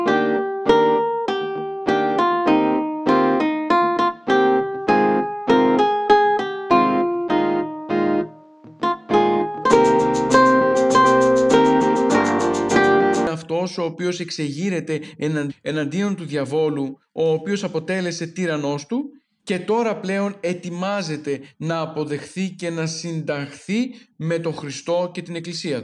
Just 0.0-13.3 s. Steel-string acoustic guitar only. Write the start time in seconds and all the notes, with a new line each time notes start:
0.06 D#3 A#3 D4 G4
0.36 D#3 A#3
0.66 D#3 A#3 D4 G4
0.95 D#3 A#3
1.41 D#3 A#3
1.55 D#3 A#3
1.86 D#3 A#3 D4 G4
2.15 D#3 A#3
2.31 D#3 A#3
2.46 D#3 A#3 C4 G4
2.75 D#3
3.06 D#3 A#3 C4 G4
3.37 D#3
3.81 D#3 A#3
3.96 D#3 A#3
4.27 D#3 A#3 C4 G4
4.58 F2 C3 D#3
4.73 F2 C3 D#3
4.87 F2 C3 D#3 G#3 C4 F4
5.18 F2 C3 D#3
5.47 F2 C3 D#3 G#3 C4 F4
5.78 F2
6.24 F2 C3 D#3
6.39 F2 C3 D#3
6.70 F2 C3 D#3 G#3 C4 F4
6.98 F2 C3
7.13 F2 C3 D#3
7.28 A#2 D#3 G#3 D#4 F4
7.59 A#2 D#3
7.89 A#2 D#3 G#3 D#4 F4
8.19 A#2 D#3
8.64 A#2 D#3
8.80 A#2 D#3
9.09 A#2 D#3 G#3 D#4 F4
9.39 A#2 D#3
9.54 A#2 D#3
9.70 C3 D#3 A#3 C4 G4
9.99 D#3 A#3 C4 G4
10.29 C3 D#3 A#3 C4 G4
10.59 D#3 A#3 C4 G4
10.75 A#3 C4 G4
11.04 A#3 C4 G4
11.50 C3 D#3 A#3 C4 G4
11.80 D#3 A#3 C4 G4
11.95 A#3 C4 G4
12.10 G2 D3 F3 A#3 D4 G4
12.39 F3 A#3 D4 G4
12.70 G2 D3 F3 A#3 D4 G4
13.00 F3 A#3 D4 G4
13.15 F3 A#3 D4 G4